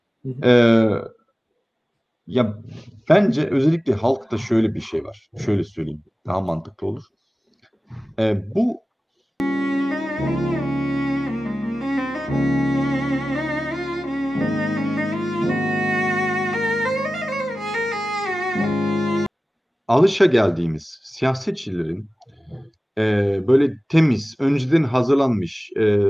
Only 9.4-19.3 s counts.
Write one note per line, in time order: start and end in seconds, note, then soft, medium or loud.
9.40 10.19 A#2 soft
9.40 10.20 G3 soft
9.40 10.20 A#3 soft
9.40 9.93 C#4 medium
9.40 10.21 C#4 soft
9.40 10.22 F4 soft
9.91 10.28 D#4 medium
10.18 12.26 C#2 soft
10.18 12.27 F3 soft
10.18 12.29 A#3 soft
10.23 12.30 C#4 soft
10.23 12.31 D#4 soft
10.27 10.61 F4 medium
10.60 11.31 C#4 medium
11.29 11.47 A#3 medium
11.45 11.64 G#3 medium
11.62 11.82 A#3 medium
11.81 11.99 C#4 medium
11.97 12.17 C4 medium
12.15 12.31 D#4 medium
12.28 14.36 C#2 medium
12.28 14.37 F3 soft
12.28 14.37 A#3 soft
12.32 13.37 C#4 medium
12.32 14.38 C#4 soft
12.32 14.39 D#4 soft
13.35 13.74 D#4 medium
13.73 14.07 F4 medium
14.07 14.42 C#4 medium
14.35 15.40 G#2 medium
14.35 15.41 D#3 soft
14.35 15.43 A#3 soft
14.40 15.44 C4 soft
14.40 14.79 D#4 medium
14.40 15.45 D#4 soft
14.77 14.98 C#4 medium
14.97 15.15 D#4 medium
15.14 15.51 F4 medium
15.41 18.54 G#2 soft
15.41 18.55 D#3 soft
15.41 18.56 A#3 soft
15.47 18.57 C4 soft
15.47 18.58 D#4 soft
15.47 16.55 F#4 medium
16.54 16.87 A#4 medium
16.85 16.99 C5 medium
16.98 17.06 C#5 medium
17.05 17.15 D#5 medium
17.14 17.23 F5 medium
17.21 17.30 D#5 medium
17.28 17.34 C5 medium
17.32 17.41 C#5 medium
17.40 17.51 C5 medium
17.50 17.57 A#4 medium
17.58 17.76 G#4 medium
17.74 17.93 A#4 medium
17.92 18.28 G#4 medium
18.27 18.65 F#4 medium
18.55 19.26 G#2 soft
18.55 19.26 D#3 soft
18.55 19.26 G#3 soft
18.60 19.26 C#4 soft
18.60 19.26 D#4 soft
18.60 19.26 F4 medium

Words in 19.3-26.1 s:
alışa geldiğimiz siyasetçilerin e, böyle temiz, önceden hazırlanmış e,